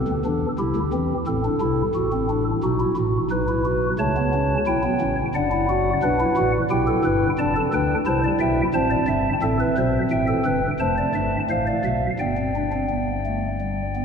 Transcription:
pipe organ
Already playing: C4 A4
0.08 D2 D3
0.25 E2 E3 D4
0.59 C2 C3 E4 G4
0.76 D2 D3
0.93 E2 E3 C4
1.27 A1 A2 C4 A4
1.44 D4
1.61 C2 C3 E4
1.95 A1 A2 F#4
2.13 C4
2.29 D4
2.63 B1 B2 D#4 F#4
2.80 E4
2.97 A1 A2 F#4
3.31 B1 B2 D#4 B4
3.48 E4
3.65 F#4
3.99 C#2 C#3 A3 C#5 A5
4.16 B3
4.34 C#4
4.67 B1 B2 E4 G5
4.83 B3
5.00 A1 A2 C#4
5.35 F#1 F#2 D4 D5 F#5
5.52 E4
5.69 F#4
6.03 B1 B2 D4 B4
6.20 E4
6.37 A1 A2 F#4
6.71 B1 B2 E4 G4 G5
6.87 A4
7.05 G1 G2 B4
7.39 F1 F2 D4 D5 A5
7.56 A4
7.73 D2 D3 D4 B4 G5
8.06 C2 C3 E4 C5 A5
8.24 D5
8.40 B1 B2 E5 G5
8.74 A1 A2 C4 C5 A5
8.91 D5
9.08 G1 G2 E5
9.42 A1 A2 C4 A4 E5
9.60 B4
9.78 B1 B2 C5
10.11 A1 A2 E5 G5
10.28 A4
10.45 G1 G2 B4
10.80 F1 F2 A3 C5 A5
10.98 D5
11.15 G1 G2 E5
11.50 A1 A2 C5 F5
11.67 D5
11.85 B1 B2 E5
12.19 G1 G2 B3 D5 G5
12.37 C4
12.55 D4
12.72 C4
12.89 B3
13.26 A3
13.60 G3
13.95 B3

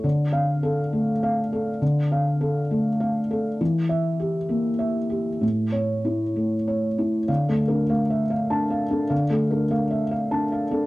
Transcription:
felt piano
0.04 D3
0.32 F5
0.63 A4
0.93 A3
1.23 F5
1.53 A4
1.82 D3
2.12 F5
2.41 A4
2.71 A3
3.00 F5
3.31 A4
3.61 E3
3.89 E5
4.20 G4
4.49 A#3
4.79 E5
5.10 G4
5.41 A2
5.72 C#5
6.05 E4
6.36 A3
6.68 C#5
6.98 E4
7.28 D3 F5
7.49 A3 A4
7.68 D4 A#4
7.89 A3 F5
8.10 E5
8.30 F5
8.50 D4 A5
8.70 F5
8.90 D4 A4
9.10 D3 F5
9.30 A3 A4
9.51 D4 A#4
9.71 A3 F5
9.91 E5
10.11 F5
10.31 D4 A5
10.52 F5
10.71 D4 A4

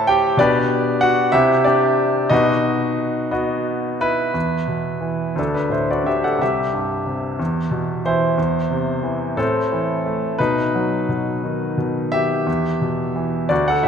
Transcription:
grand piano
Already playing: A2 A4 C5 E5 A5
0.07 G4 G5
0.37 B2 D4 G4 B4 D5
1.01 F#4 F#5
1.32 C3 E4 G4 E5
1.64 D4 G4 D5
2.30 B2 D#4 F#4 B4 D#5
3.31 B3 F#4 D#5
4.01 E4 B4
4.34 E2
4.68 B2
5.01 E3
5.36 D2 D4 A4
5.54 D4 B4
5.70 A2 E4 C5
5.91 F#4 D5
6.04 D3 G4 E5
6.24 A4 F#5
6.39 C2 G4 E5
6.73 G2
7.06 C3
7.39 E2
7.71 B2
8.05 E3 E4 C5
8.38 E2
8.71 C3
9.03 E3
9.37 A2 C4 A4
9.72 E3
10.06 A3
10.38 B2 D#4 B4
10.75 F#3
11.09 B2
11.44 D#3
11.78 B2
12.12 G4 E5
12.46 E2
12.81 B2
13.16 E3
13.49 D2 F#4 D5
13.68 A4 F#5
13.83 A2 E5

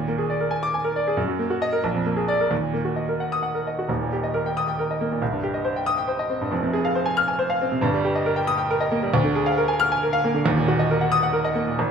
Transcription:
grand piano
Already playing: D#2
0.00 A#2
0.08 A#3
0.18 G#4
0.30 D5
0.41 A#4
0.51 G#5
0.63 D6
0.74 G#5
0.84 A#4
0.96 D5
1.08 G#4
1.17 F#2
1.28 F#3
1.39 A#3
1.50 F#4
1.62 D#5
1.73 A#4
1.84 A#1
1.94 F2
2.06 A#3
2.17 G#4
2.28 D5
2.41 A#4
2.51 D#2
2.62 A#2
2.73 A#3
2.85 F#4
2.96 D#5
3.09 A#4
3.20 F#5
3.32 D#6
3.43 F#5
3.55 A#4
3.67 D#5
3.79 F#4
3.89 D#1 D#2
4.01 A#2
4.13 G4
4.24 D#5
4.34 A#4
4.46 G5
4.57 D#6
4.68 G5
4.79 A#4
4.91 D#5
5.01 A#3
5.12 A#2
5.22 C2
5.33 G2
5.43 G4
5.54 D#5
5.65 C5
5.76 G5
5.86 D#6
5.98 G5
6.08 C5
6.19 D#5
6.30 C4
6.41 G2
6.51 F1 F2
6.63 C3
6.73 G#4
6.85 F5
6.95 C5
7.06 G#5
7.17 F6
7.28 G#5
7.39 C5
7.50 F5
7.61 C4
7.72 C3
7.81 G1 G2
7.94 G3
8.04 G4
8.15 D#5
8.26 A#4
8.36 G5
8.47 D#6
8.58 G5
8.71 A#4
8.80 D#5
8.91 A#3
9.03 G3
9.14 D2
9.24 D3
9.35 G#4
9.46 F5
9.58 A#4
9.68 G#5
9.80 F6
9.92 G#5
10.03 A#4
10.13 F5
10.24 A#3
10.34 D3
10.45 D#1 D#2
10.57 A#2
10.68 F#4
10.79 D#5
10.91 A#4
11.01 F#5
11.12 D#6
11.23 F#5
11.33 A#4
11.45 D#5
11.55 A#3
11.67 A#2
11.79 G#1

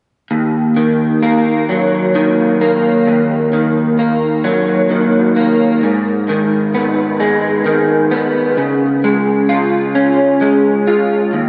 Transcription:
clean electric guitar
0.31 D#2
0.77 D#3
1.23 A#3
1.69 F#3
2.15 D#3
2.61 A#3
3.07 D#2
3.53 D#3
3.99 A#3
4.44 F#3
4.90 D#3
5.36 A#3
5.83 G#2
6.29 D#3
6.74 B3
7.20 G#3
7.66 D#3
8.11 B3
8.57 C#3
9.04 G#3
9.49 F4
9.95 C#4
10.41 G#3
10.87 F4
11.33 D#2

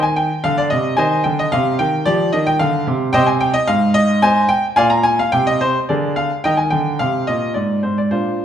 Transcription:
grand piano
Already playing: D#3
0.03 G#5
0.16 G5
0.44 D3 F5
0.58 D5
0.70 C3 D#5
0.97 D#3 C5 D#5 G#5
1.24 D3 G5
1.39 D#5
1.52 C3 F5
1.79 D#3 G5
2.06 F3 G4 D5
2.33 D#3 D#5
2.47 G5
2.59 D3 F5
2.87 C3
3.13 C3 C5 D#5 G5
3.27 G#5
3.41 G5
3.54 D#5
3.68 G#2 F5
3.94 D#5
4.22 C5 D#5 G#5
4.49 G5
4.76 A#2 D5 F5 G#5
4.90 A#5
5.03 G#5
5.19 F5
5.32 C3 G5
5.47 D#5
5.61 C5
5.89 D3 G#4 A#4 D5
6.16 F5
6.44 D#3 A#4 D#5 G5
6.57 G#5
6.70 D3 G5
6.99 C3 F5
7.27 A#2 D#5
7.54 G#2 D5
7.83 G#2 C5
7.98 D5
8.11 A#2 D4 F4 C5

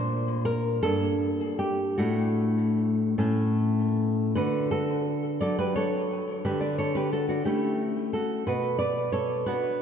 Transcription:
nylon-string guitar
Already playing: A#2 A#3 D4 C5
0.45 A#4
0.83 G2 A#3 D4 A4
1.59 G4
1.98 A2 A3 D4 F#4
3.18 A2 A3 C#4
4.36 D3 F#4 B4
4.71 F#4 A4
5.41 F#3 D4 A4 D5
5.59 G4 B4
5.76 A4 C#5
6.45 D3 G4 B4
6.61 B4 D5
6.78 A4 C#5
6.95 G4 B4
7.13 F#4 A4
7.29 D4 F#4
7.45 A3 C#4 E4 G4
8.13 F#4 A4
8.47 B2 F#4 B4
8.79 B4 D5
9.12 A4 C#5
9.46 B3 D4 F#4 B4

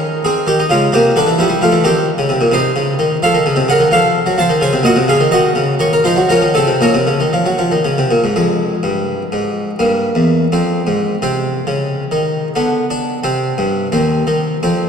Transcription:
harpsichord
Already playing: D#3 C#4 A#4
0.25 C4 G#4
0.47 D#3 G4
0.60 D#4
0.70 C#3 G#3 F4
0.93 C3 A#3 G4
1.16 D3 D4 B4
1.27 E3
1.38 F3 G3 E4
1.49 G3
1.62 F3 A3 F4
1.72 E3
1.84 D#3 C4 G4
2.18 C#3
2.29 C3
2.41 A#2
2.52 C3 D#4 C5
2.76 C#3
2.99 D#3
3.23 F3 A4 F5
3.34 D#3
3.46 C#3
3.56 C3
3.68 C#3 A#4 F#5
3.80 D#3
3.91 F3 A4 F5
4.26 F#3
4.38 F3 C5 A5
4.49 D#3
4.61 C#3 C5 G#5
4.73 C3
4.83 A#2 F#4 D#5
4.96 C3
5.08 C#3 G#4 F5
5.20 D#3
5.31 D#3 F#4 D#5
5.55 C#3
5.79 D#3 C#5
5.93 A#4
6.04 F3 D#4 C5
6.16 F#3
6.29 F3 C#4 A#4
6.42 D#3
6.54 C#3 C4 A4
6.67 C3
6.81 A#2 C#4 A#4
6.94 C3
7.07 C#3
7.20 D#3
7.33 F3
7.46 F#3
7.58 F3
7.71 D#3
7.85 C#3
7.98 C3
8.11 A#2
8.24 G#2
8.36 F2 G#3
8.83 G2
9.32 G#2
9.79 G2 A#3
10.15 E2
10.52 F2 C4
10.87 G#2
11.22 C3 C4
11.67 C#3
12.12 D#3
12.56 D3 B3
12.91 D4
13.24 C3 C4
13.58 G2
13.92 D#2 C4
14.27 D#3
14.63 F2 C4

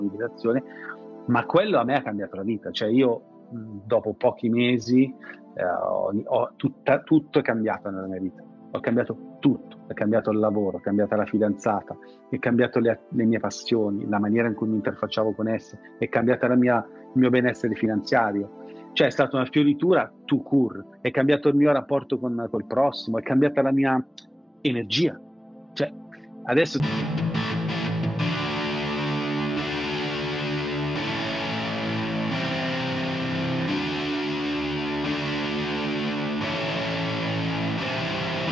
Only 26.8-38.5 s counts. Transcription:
overdriven electric guitar
26.82 A2 E3 A3
27.00 A2 E3
27.17 A2 E3
27.34 A2 E3 A3
27.51 A2 E3
27.69 A2 E3 A3
27.86 A2 E3
28.03 A2 E3
28.19 D3 A3 D4 F#4
29.57 D3 A3 D4 F#4
30.95 A2 E3 A3 C#4 E4
32.31 C3 E3 G3 C4 E4
33.68 D3 A3 D4 F#4
35.04 D3 A3 D4 F#4
36.41 A2 E3 A3 C#4 E4
37.78 C3 E3 G3 C4 E4
38.48 E3

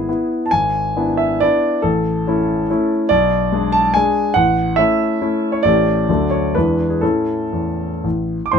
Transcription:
grand piano
Already playing: G#4
0.09 B3 E4
0.46 A5
0.51 G#1 G#5
0.96 B3 D4 E4
1.17 E5
1.40 B3 D4 E4 D5
1.82 A1 A4
2.27 A3 C#4 E4
2.70 A3 C#4 E4
3.09 B1 D5
3.52 G#3 D4 G#4
3.72 A5
3.94 G#3 D4 G#4 G#5
4.34 A1 F#5
4.76 A3 C#4 E4 E5
5.21 A3 C#4 E4
5.52 C#5
5.63 A1 A3 C#4 G4 D5
6.09 D2 F#3 D4 A4
6.31 C#5
6.55 E2 G#3 D4 E4 B4
6.90 G#4
7.01 A2 C#4 E4 A4
7.52 E2
8.04 A1
8.46 D6
8.52 A1 A2 C5 C6

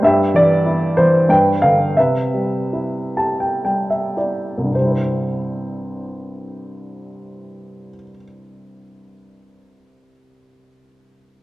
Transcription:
upright piano
0.03 G2 G4 E5
0.34 E3 D5
0.66 E4
0.97 E3 C5
1.29 G2 B4 G5
1.62 D3 F5
1.97 C3 B4 E5
2.34 G3
2.73 E4
3.17 G4 A5
3.40 G5
3.65 G3 G5
3.90 E5
4.17 E4 D5
4.58 C2
4.64 G2
4.71 C3 C5
4.77 G3
4.85 E4
4.92 C5

